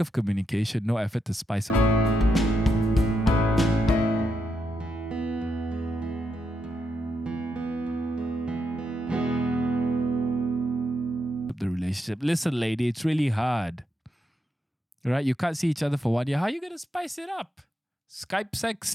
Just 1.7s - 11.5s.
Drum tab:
SH |x-x-x-xxx-x-x-x-|----------------|----------------|----------------|
SD |----o-------o---|----------------|----------------|----------------|
BD |------o-o-o---o-|----------------|----------------|----------------|